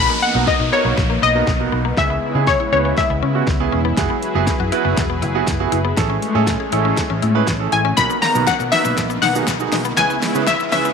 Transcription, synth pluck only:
0.00 0.23 B5 loud
0.22 0.48 F#5 medium
0.48 0.71 D#5 medium
0.73 1.24 C#5 loud
1.23 2.00 D#5 medium
1.98 2.49 E5 loud
2.47 2.71 C#5 medium
2.73 2.98 C#5 medium
2.98 3.69 E5 medium
7.73 7.98 G#5 loud
7.97 8.21 B5 loud
8.22 8.46 A#5 loud
8.47 8.73 F#5 loud
8.72 9.24 E5 loud
9.22 9.99 F#5 loud
9.97 10.49 G#5 loud
10.47 10.71 E5 medium
10.72 10.93 E5 loud

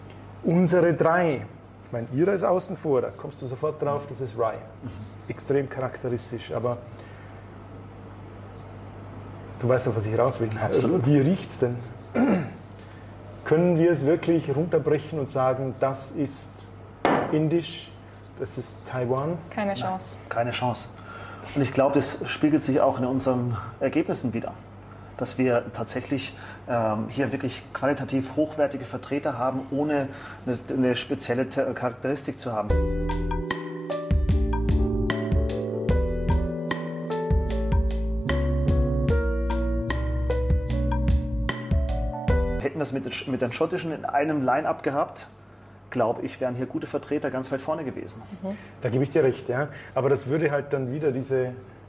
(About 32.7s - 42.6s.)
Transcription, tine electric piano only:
32.70 34.18 E3 medium
32.70 34.19 D4 medium
32.70 34.20 F#4 medium
32.70 34.21 G4 medium
34.29 34.66 A2 medium
34.29 34.67 A3 medium
34.29 34.68 D4 medium
34.34 34.69 G4 medium
34.68 35.81 A2 medium
34.68 35.82 A3 medium
34.68 35.82 D4 medium
34.73 34.78 F#4 medium
34.79 35.14 G4 medium
35.10 35.32 C#5 medium
35.10 35.31 E5 medium
35.35 35.50 A4 medium
35.35 35.50 C#5 medium
35.51 35.72 G4 medium
35.51 35.72 B4 medium
35.73 36.11 F#4 medium
35.73 36.10 A4 medium
35.88 36.26 E3 medium
35.88 36.27 B3 medium
35.88 36.28 G4 medium
35.94 36.28 D5 medium
36.27 37.47 E3 medium
36.27 37.48 B3 medium
36.27 37.49 G4 medium
36.32 36.37 C#5 medium
36.38 37.53 D5 medium
37.47 38.23 A2 medium
37.47 38.24 A3 medium
37.47 38.24 G4 medium
37.52 38.25 C#5 medium
38.25 38.64 C#3 medium
38.25 38.65 B3 medium
38.25 38.66 F4 medium
38.30 38.67 C#5 loud
38.66 39.05 C#3 medium
38.66 39.05 B3 medium
38.66 39.06 F4 medium
38.71 39.07 C#5 loud
39.07 39.45 A#2 medium
39.07 39.46 A#3 medium
39.07 39.47 E4 medium
39.12 39.48 C#5 medium
39.48 39.88 A#2 medium
39.48 39.89 A#3 medium
39.48 39.90 E4 medium
39.53 39.91 C#5 medium
39.87 40.64 A#2 medium
39.87 40.63 C3 medium
39.87 40.65 D#4 medium
39.92 40.65 D5 medium
40.69 41.81 B2 medium
40.69 41.82 A3 medium
40.69 41.83 D4 medium
40.73 41.51 C#5 medium
41.72 41.88 C#5 medium
41.72 41.88 E5 medium
41.89 42.11 D5 medium
41.89 42.10 F#5 medium
42.13 42.51 F#5 medium
42.13 42.50 A5 medium
42.28 42.60 E3 medium
42.28 42.60 B3 medium
42.28 42.60 G4 medium
42.33 42.60 D5 medium

